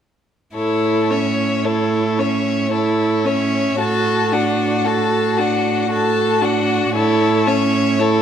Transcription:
0.55 cello A2, viola E4, violin A4 C#5
1.10 viola C#4, violin C#5 E5
1.65 viola E4, violin A4 C#5
2.19 viola C#4, violin C#5 E5
2.72 viola E4, violin A4 C#5
3.25 viola C#4, violin C#5 E5
3.79 cello A2, viola F#4, violin A4 A5
4.32 viola D4, violin F#4 F#5
4.85 viola F#4, violin A4 A5
5.37 viola D4, violin F#4 F#5
5.90 viola F#4, violin A4 A5
6.42 viola D4, violin F#4 F#5
6.93 cello A2, viola E4, violin A4 C#5
7.47 viola C#4, violin C#5 E5
8.00 viola E4, violin A4 C#5

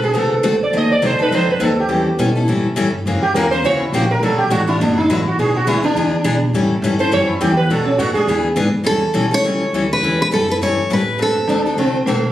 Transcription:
Already playing: upright bass B1
0.02 steel-string acoustic guitar C4 F#4 A4, sitar G#4
0.14 upright bass C2, steel-string acoustic guitar D3 A3 C4 F#4 A4
0.18 sitar A4
0.43 upright bass D2, steel-string acoustic guitar D3 A3 C4 F#4 A4
0.63 sitar D5
0.73 upright bass D#2, steel-string acoustic guitar D#3 F#3 C4 D#4 A4, sitar D#5
0.92 sitar D5
1.02 upright bass C2, steel-string acoustic guitar D#3 F#3 C4 D#4 A4
1.06 sitar C5
1.19 steel-string acoustic guitar C4 D#4 A4, sitar B4, muted upright bass stroke
1.31 upright bass F2, steel-string acoustic guitar D#3 F#3 C4 D#4 A4, sitar C5
1.50 sitar B4
1.60 upright bass D#2, steel-string acoustic guitar D#3 F#3 C4 D#4 A4, sitar A4
1.80 sitar G4
1.89 upright bass E2, steel-string acoustic guitar E3 G3 C#4 E4 A4
2.19 upright bass B2, steel-string acoustic guitar E3 G3 C#4 E4 A4
2.36 steel-string acoustic guitar C#4 E4 A4
2.48 upright bass A2, steel-string acoustic guitar E3 G3 C#4 E4 A4
2.64 muted upright bass stroke
2.76 upright bass G2, steel-string acoustic guitar E3 G3 C#4 E4 A4
3.06 upright bass F#2, steel-string acoustic guitar C#3 E3 A#3 C#4 F#4
3.22 sitar G4, muted upright bass stroke
3.34 upright bass E2, steel-string acoustic guitar C#3 E3 A#3 C#4 F#4, sitar A#4
3.51 steel-string acoustic guitar A#3 C#4 F#4, sitar C5
3.64 upright bass C#2, steel-string acoustic guitar C#3 E3 A#3 C#4 F#4, sitar C#5
3.79 sitar E4
3.92 upright bass A#1, steel-string acoustic guitar C#3 E3 A#3 C#4 F#4, sitar G4
4.11 sitar A#4
4.22 upright bass B1, steel-string acoustic guitar B2 F#3 A3 D4 F#4, sitar A4
4.38 sitar G4
4.50 upright bass A1, steel-string acoustic guitar B2 F#3 A3 D4 F#4, sitar F#4
4.67 steel-string acoustic guitar A3 D4 F#4, sitar E4
4.80 upright bass F#1, steel-string acoustic guitar B2 F#3 A3 D4 F#4, sitar D4
4.98 sitar D#4
5.09 upright bass A1, steel-string acoustic guitar B2 F#3 A3 D4 F#4, sitar E4
5.28 sitar F#4
5.38 upright bass B1, steel-string acoustic guitar E3 B3 D4 G#4, sitar G#4
5.56 sitar F#4
5.67 upright bass D2, steel-string acoustic guitar E3 B3 D4 G#4, sitar E4
5.83 steel-string acoustic guitar B3 D4 G#4, sitar D4
5.95 upright bass E2, steel-string acoustic guitar E3 B3 D4 G#4
6.24 upright bass B2, steel-string acoustic guitar E3 B3 D4 G#4
6.53 upright bass A2, steel-string acoustic guitar E3 G3 C#4 E4 A4
6.82 upright bass G2, steel-string acoustic guitar E3 G3 C#4 E4 A4
6.99 steel-string acoustic guitar C#4 E4 A4, sitar C5
7.12 upright bass F#2, steel-string acoustic guitar E3 G3 C#4 E4 A4, sitar C#5
7.28 sitar E4
7.41 upright bass E2, steel-string acoustic guitar E3 G3 C#4 E4 A4, sitar G4
7.57 sitar B4
7.70 upright bass B2, steel-string acoustic guitar B2 F#3 A3 D4 F#4, sitar A4
7.85 sitar C#4
7.98 upright bass A2, steel-string acoustic guitar B2 F#3 A3 D4 F#4, sitar F#4
8.14 steel-string acoustic guitar A3 D4 F#4, sitar G#4, muted upright bass stroke
8.27 upright bass E2, steel-string acoustic guitar E3 B3 D4 G#4
8.56 upright bass G#2, steel-string acoustic guitar E3 B3 D4 G#4
8.73 muted upright bass stroke
8.84 upright bass E2, steel-string acoustic guitar E3 G3 C#4 E4 A4
9.14 upright bass B1, steel-string acoustic guitar E3 G3 C#4 E4 A4
9.31 steel-string acoustic guitar C#4 E4 A4 C#5, muted upright bass stroke
9.44 upright bass C#2, steel-string acoustic guitar E3 G3 C#4 E4 A4
9.73 upright bass D2, steel-string acoustic guitar E3 G3 C#4 E4 A4
9.93 steel-string acoustic guitar B4
10.02 upright bass E2, steel-string acoustic guitar E3 G3 C#4 E4 A4
10.22 steel-string acoustic guitar B4
10.31 upright bass F#2, steel-string acoustic guitar E3 G3 C#4 E4 A4
10.48 steel-string acoustic guitar C#4 E4 A4 B4
10.61 upright bass G2, steel-string acoustic guitar E3 G3 C#4 E4 A4 C#5
10.90 upright bass A2, steel-string acoustic guitar E3 G3 C#4 E4 A4 B4
11.18 upright bass F#2, steel-string acoustic guitar D3 A3 C4 F#4 A4
11.22 steel-string acoustic guitar A4
11.47 upright bass D2, steel-string acoustic guitar D3 A3 C4 F#4 A4, sitar D4
11.66 steel-string acoustic guitar C4 F#4 A4
11.77 upright bass C2, steel-string acoustic guitar D3 A3 C4 F#4 A4, sitar C4
12.06 upright bass B1, steel-string acoustic guitar D3 A3 C4 F#4 A4, sitar A3

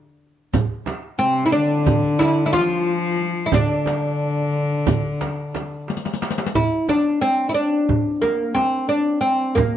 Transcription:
0.54 riq, frame drum, darbuka dum
0.86 riq, darbuka tek, frame drum
1.19 cello C3, oud C4
1.46 oud E4
1.52 cello D3, oud D4, riq
1.86 riq, frame drum, darbuka dum
2.19 oud E4, riq, darbuka tek, frame drum
2.46 oud E4
2.53 cello F3, oud F4, riq, darbuka tek, frame drum
2.87 darbuka ka
3.46 oud E4
3.52 cello D3, oud D4, riq, frame drum, darbuka dum
3.86 riq, darbuka tek, frame drum
4.54 darbuka ka
4.87 riq, frame drum, darbuka dum
5.21 riq, darbuka tek, frame drum
5.55 riq, darbuka tek, frame drum
5.88 riq, darbuka tek
5.97 riq
6.05 riq, darbuka ka
6.14 riq
6.22 riq, darbuka tek
6.31 riq
6.38 riq, darbuka ka
6.46 riq
6.55 oud E4, darbuka dum, frame drum
6.89 oud D4, darbuka tek, frame drum
7.21 oud C4
7.49 oud E4
7.54 oud D4
7.89 frame drum, darbuka dum
8.22 oud A#3, darbuka tek, frame drum
8.54 oud C4, darbuka tek, frame drum
8.89 oud D4, darbuka ka
9.21 oud C4
9.55 oud A#3, darbuka dum, frame drum

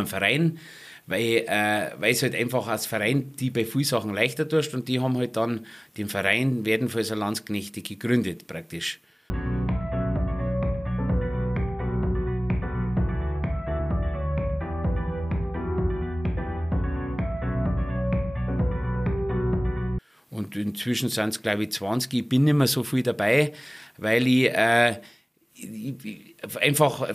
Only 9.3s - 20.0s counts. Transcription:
Already playing: grand piano D3 B3 C#4 F#4
9.34 clean electric guitar D4 F#4 C#5
9.45 fingered electric bass B1, clean electric guitar D4 F#4 C#5
9.58 muted clean electric guitar stroke
9.68 soft synth lead E5, finger snap, muted clean electric guitar stroke, kick
9.81 muted clean electric guitar stroke
9.92 fingered electric bass B1, grand piano D3 B3 C#4 F#4, clean electric guitar D4 F#4 C#5
10.04 fingered electric bass B1, muted clean electric guitar stroke
10.15 soft synth lead D5, muted clean electric guitar stroke, kick
10.28 clean electric guitar D4 F#4 C#5
10.39 fingered electric bass B1, clean electric guitar D4 F#4 C#5, soft synth lead C#5
10.51 muted clean electric guitar stroke
10.63 finger snap, kick
10.75 muted clean electric guitar stroke
10.85 fingered electric bass B1, clean electric guitar D4 F#4 C#5, soft synth lead D5
10.98 grand piano D3 B3 C#4 A4, muted clean electric guitar stroke
11.09 grand piano D3 G3 B3 F#4, soft synth lead B4, muted clean electric guitar stroke, kick
11.21 clean electric guitar F#4 B4 D5
11.32 fingered electric bass B1, clean electric guitar F#4 B4 D5, soft synth lead B4
11.45 muted clean electric guitar stroke
11.56 soft synth lead G4, finger snap, muted clean electric guitar stroke, kick
11.68 muted clean electric guitar stroke
11.79 fingered electric bass B1, grand piano D3 G3 B3 F#4, clean electric guitar F#4 B4 D5, soft synth lead F#4
11.92 fingered electric bass B1, muted clean electric guitar stroke
12.03 muted clean electric guitar stroke, kick
12.15 clean electric guitar F#4 B4 D5
12.26 fingered electric bass B1, clean electric guitar F#4 B4 D5
12.39 muted clean electric guitar stroke
12.50 finger snap, muted clean electric guitar stroke, kick
12.62 grand piano D3 G3 B3 F#4, clean electric guitar F#4 B4 D5
12.73 fingered electric bass B1, clean electric guitar F#4 B4 D5
12.86 muted clean electric guitar stroke
12.97 grand piano E3 A3 D4 F#4, muted clean electric guitar stroke, kick
13.09 clean electric guitar E4 F#4 D5
13.20 fingered electric bass D2, clean electric guitar E4 F#4 D5
13.44 soft synth lead E5, finger snap, muted clean electric guitar stroke, kick
13.56 muted clean electric guitar stroke
13.67 fingered electric bass D2, grand piano E3 A3 D4 F#4, clean electric guitar E4 F#4 D5
13.79 fingered electric bass D2, muted clean electric guitar stroke
13.90 soft synth lead D5, muted clean electric guitar stroke, kick
14.03 clean electric guitar E4 F#4 D5
14.14 fingered electric bass D2, clean electric guitar E4 F#4 D5, soft synth lead C#5
14.26 muted clean electric guitar stroke
14.38 finger snap, kick
14.50 muted clean electric guitar stroke
14.61 fingered electric bass E2, grand piano E3 B3 D4 G4, clean electric guitar G4 B4 D5, soft synth lead D5
14.73 muted clean electric guitar stroke
14.84 soft synth lead B4, muted clean electric guitar stroke, kick
14.96 clean electric guitar G4 B4 D5
15.07 fingered electric bass E2, clean electric guitar G4 B4 D5, soft synth lead B4
15.20 muted clean electric guitar stroke
15.31 soft synth lead G4, finger snap, muted clean electric guitar stroke, kick
15.43 muted clean electric guitar stroke
15.54 fingered electric bass E2, grand piano E3 G3 B3 D4, soft synth lead F#4, clean electric guitar G4 B4 D5
15.67 fingered electric bass E2, muted clean electric guitar stroke
15.78 muted clean electric guitar stroke, kick
15.90 clean electric guitar G4 B4 D5
16.01 fingered electric bass E2, clean electric guitar G4 B4 D5
16.14 muted clean electric guitar stroke
16.25 finger snap, muted clean electric guitar stroke, kick
16.37 grand piano E3 B3 D4 G4, clean electric guitar G4 B4 D5
16.48 fingered electric bass E2, clean electric guitar G4 B4 D5
16.61 muted clean electric guitar stroke
16.72 grand piano D3 B3 C#4 F#4, muted clean electric guitar stroke, kick
16.84 clean electric guitar D4 F#4 C#5
16.95 fingered electric bass B1, clean electric guitar D4 F#4 C#5
17.07 muted clean electric guitar stroke
17.19 soft synth lead E5, finger snap, muted clean electric guitar stroke, kick
17.31 muted clean electric guitar stroke
17.42 fingered electric bass B1, grand piano D3 B3 C#4 F#4, clean electric guitar D4 F#4 C#5
17.54 fingered electric bass B1, muted clean electric guitar stroke
17.65 soft synth lead D5, muted clean electric guitar stroke, kick
17.78 clean electric guitar D4 F#4 C#5
17.89 fingered electric bass B1, clean electric guitar D4 F#4 C#5, soft synth lead C#5
18.01 muted clean electric guitar stroke
18.12 finger snap, kick
18.25 muted clean electric guitar stroke
18.35 fingered electric bass B1, clean electric guitar D4 F#4 C#5, soft synth lead D5
18.48 grand piano D3 B3 C#4 F#4, muted clean electric guitar stroke
18.59 grand piano D3 G3 B3 F#4, soft synth lead B4, muted clean electric guitar stroke, kick
18.71 clean electric guitar F#4 B4 D5
18.82 fingered electric bass B1, clean electric guitar F#4 B4 D5, soft synth lead B4
18.95 muted clean electric guitar stroke
19.06 soft synth lead G4, finger snap, muted clean electric guitar stroke, kick
19.18 muted clean electric guitar stroke
19.29 fingered electric bass B1, grand piano D3 G3 B3 F#4, clean electric guitar F#4 B4 D5, soft synth lead F#4
19.42 fingered electric bass B1, muted clean electric guitar stroke
19.53 muted clean electric guitar stroke, kick
19.65 clean electric guitar F#4 B4 D5
19.76 fingered electric bass B1, clean electric guitar F#4 B4 D5
19.89 muted clean electric guitar stroke

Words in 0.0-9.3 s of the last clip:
einen Verein, weil, äh, weil es halt einfach als Verein die bei vielen Sachen leichter tust. Und die haben halt dann den Verein Werdenfelser Landsknechte gegründet, praktisch.